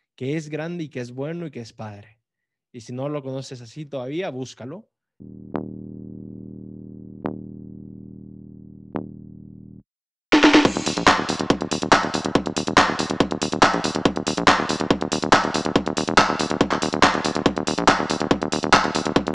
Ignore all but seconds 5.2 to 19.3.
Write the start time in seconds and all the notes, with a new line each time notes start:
Already playing: D#1
5.54 D#1
7.25 D#1
8.95 D#1
10.33 snare
10.44 snare
10.54 snare
10.65 kick, closed hi-hat, crash
10.76 D#1, closed hi-hat
10.86 D#1, open hi-hat
10.97 A#1, closed hi-hat
11.08 kick, clap, closed hi-hat
11.18 D#1
11.29 D#1, open hi-hat
11.39 D#1, closed hi-hat
11.50 kick, closed hi-hat
11.61 D#1, closed hi-hat
11.71 D#1, open hi-hat
11.82 D#1, closed hi-hat
11.93 kick, clap, closed hi-hat
12.03 D#1, closed hi-hat
12.14 D#1, open hi-hat
12.25 D#1, closed hi-hat
12.35 kick, closed hi-hat
12.46 D#1, closed hi-hat
12.56 D#1, open hi-hat
12.67 E1, closed hi-hat
12.78 kick, clap, closed hi-hat
12.88 D#1
12.99 D#1, open hi-hat
13.10 D#1, closed hi-hat
13.20 kick, closed hi-hat
13.31 D#1, closed hi-hat
13.42 D#1, open hi-hat
13.52 D#1, closed hi-hat
13.63 kick, clap, closed hi-hat
13.73 A#1, closed hi-hat
13.84 D#1, open hi-hat
13.95 D#1, closed hi-hat
14.05 kick, closed hi-hat
14.16 D#1, closed hi-hat
14.27 D#1, open hi-hat
14.37 A#1, closed hi-hat
14.48 kick, clap, closed hi-hat
14.59 D#1
14.69 D#1, open hi-hat
14.80 D#1, closed hi-hat
14.91 kick, closed hi-hat
15.01 D#1, closed hi-hat
15.12 D#1, open hi-hat
15.22 D#1, closed hi-hat
15.33 kick, clap, closed hi-hat
15.44 D#1, closed hi-hat
15.54 D#1, open hi-hat
15.65 D#1, closed hi-hat
15.76 kick, closed hi-hat
15.86 D#1, closed hi-hat
15.97 D#1, open hi-hat
16.08 E1, closed hi-hat
16.18 kick, clap, closed hi-hat
16.29 D#1
16.39 D#1, open hi-hat
16.50 D#1, closed hi-hat
16.61 kick, closed hi-hat
16.71 D#1, clap, closed hi-hat
16.82 D#1, open hi-hat
16.93 D#1, closed hi-hat
17.03 kick, clap, closed hi-hat
17.14 D#1, closed hi-hat
17.25 D#1, open hi-hat
17.35 D#1, closed hi-hat
17.46 kick, closed hi-hat
17.56 D#1, closed hi-hat
17.67 D#1, open hi-hat
17.78 A#1, closed hi-hat
17.88 kick, clap, closed hi-hat
17.99 D#1
18.10 D#1, open hi-hat
18.20 D#1, closed hi-hat
18.31 kick, closed hi-hat
18.42 D#1, closed hi-hat
18.52 D#1, open hi-hat
18.63 D#1, closed hi-hat
18.73 kick, clap, closed hi-hat
18.84 D#1, closed hi-hat
18.95 D#1, open hi-hat
19.05 D#1, closed hi-hat
19.16 kick, closed hi-hat
19.27 D#1, closed hi-hat